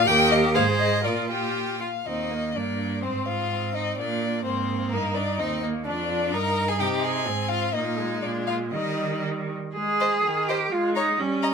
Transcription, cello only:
0.07 0.57 D#2 medium
0.56 1.07 G#2 medium
1.06 1.86 A#2 medium
2.07 2.57 D#2 soft
2.56 3.05 G2 soft
3.04 3.98 G#2 soft
3.99 4.45 A#2 soft
4.46 4.94 G#2 soft
4.93 5.41 G2 soft
5.40 5.89 D#2 soft
5.87 6.35 F2 medium
6.34 6.82 G2 medium
6.81 7.29 C3 medium
7.27 7.74 G#2 medium
7.74 8.22 A#2 soft
8.23 8.75 A#2 soft
8.74 9.55 D#3 medium
9.75 10.50 G#4 medium
10.49 10.74 G4 medium
10.72 10.96 F4 medium
10.96 11.21 D#4 medium
11.19 11.53 C#4 medium

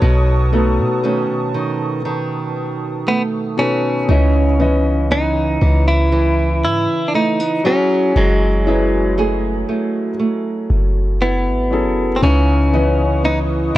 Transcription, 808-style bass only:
0.02 0.80 B1 loud
0.79 1.27 B2 loud
4.09 5.57 C#2 loud
5.62 6.65 C#2 loud
6.64 6.87 G#2 medium
8.16 9.64 F#1 loud
10.70 11.48 F#1 loud
11.47 11.86 G#1 loud
11.84 12.21 F#1 loud
12.23 13.71 C#2 loud

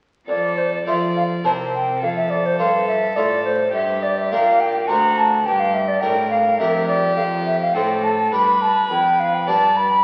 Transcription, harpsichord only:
0.28 0.83 F2 soft
0.87 1.41 F3 soft
0.87 1.29 F4 soft
0.87 1.29 A4 soft
0.87 1.29 C5 soft
1.44 1.98 C3 soft
1.44 1.98 E4 soft
1.44 1.98 A#4 soft
1.44 1.98 C5 soft
2.02 2.55 F2 soft
2.59 3.13 G2 soft
2.59 3.01 F4 soft
2.59 3.01 A4 soft
2.59 3.01 C5 soft
3.16 3.70 A2 soft
3.16 3.58 F4 soft
3.16 3.58 A4 soft
3.16 3.59 C5 soft
3.74 4.28 G2 soft
4.32 4.85 A#2 soft
4.32 4.73 D4 soft
4.32 4.73 G4 soft
4.32 4.74 A#4 soft
4.88 5.42 D2 soft
4.88 5.42 D4 soft
4.88 5.42 F#4 soft
4.88 5.42 C5 soft
5.45 5.98 G2 soft
6.02 6.55 A2 soft
6.02 6.43 D4 soft
6.02 6.44 G4 soft
6.02 6.44 A#4 soft
6.60 7.13 F2 soft
6.60 7.01 D4 soft
6.60 7.02 G4 soft
6.60 7.02 A#4 soft
7.17 7.70 F2 soft
7.75 8.28 A2 medium
7.75 8.17 D4 soft
7.75 8.17 A4 soft
7.75 8.17 C5 soft
8.32 8.86 G2 soft
8.32 8.86 D4 soft
8.32 8.86 G4 soft
8.32 8.87 B4 soft
8.90 9.44 F2 soft
9.48 10.02 G2 soft
9.48 9.89 D4 soft
9.48 9.89 G4 soft
9.48 9.90 B4 soft

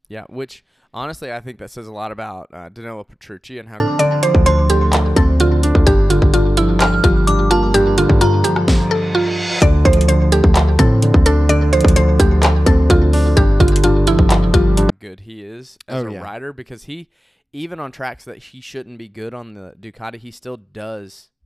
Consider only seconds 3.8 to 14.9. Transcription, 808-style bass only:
4.35 5.13 D2 loud
5.16 5.73 D2 loud
5.75 5.86 D2 loud
5.87 6.20 G1 loud
6.22 7.01 G1 loud
7.04 8.05 G1 loud
8.09 8.43 G2 loud
9.62 9.84 D2 loud
9.85 10.41 D2 loud
10.44 10.78 D2 loud
10.79 11.13 A2 loud
11.14 11.82 D2 loud
11.85 12.18 D2 loud
12.20 12.65 D2 loud
12.66 12.89 D2 loud
12.90 13.35 D2 loud
13.37 13.59 G1 loud
13.60 14.16 G1 loud
14.19 14.44 G1 loud
14.42 14.53 F1 loud
14.54 14.88 G1 loud

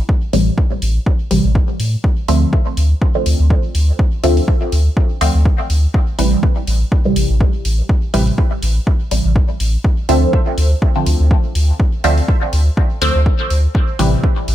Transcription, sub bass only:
0.33 0.50 A1 medium
0.82 0.99 A1 loud
1.31 1.40 A1 loud
1.44 1.59 A1 loud
1.80 1.96 A2 medium
2.28 2.45 D2 loud
2.77 2.94 D2 loud
3.26 3.35 D2 loud
3.39 3.54 D2 loud
3.75 3.91 D2 medium
4.23 4.40 D2 medium
4.72 4.89 D2 loud
5.21 5.30 D2 loud
5.35 5.49 D2 loud
5.70 5.87 D2 medium
6.19 6.35 A1 loud
6.67 6.84 A1 loud
7.16 7.25 A1 loud
7.30 7.45 A1 loud
7.65 7.82 A1 medium
8.14 8.30 A1 medium
8.62 8.79 A1 loud
9.11 9.20 A1 loud
9.25 9.40 A1 loud
9.60 9.77 A1 medium
10.09 10.26 D2 loud
10.58 10.74 D2 loud
11.06 11.15 D2 loud
11.20 11.35 D2 loud
11.55 11.72 D2 medium
12.04 12.21 D2 medium
12.53 12.70 D2 loud
13.02 13.10 D2 loud
13.15 13.30 D2 loud
13.50 13.67 D2 medium
13.99 14.16 A1 medium
14.48 14.55 A1 loud

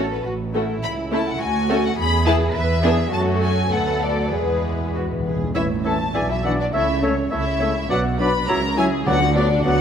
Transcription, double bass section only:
0.00 0.16 A1 medium
0.25 0.73 A1 medium
0.83 1.31 C#2 medium
1.40 1.88 D2 medium
1.98 2.45 E2 medium
2.55 3.03 E2 medium
3.13 3.68 F#2 medium
3.72 4.33 D2 medium
4.32 5.35 E2 medium
5.55 6.08 A1 medium
6.15 6.67 B1 medium
6.73 7.25 C#2 medium
7.32 7.83 C#2 medium
7.90 8.42 B1 medium
8.49 9.00 C#2 medium
9.07 9.58 D2 medium
9.65 9.80 D2 medium

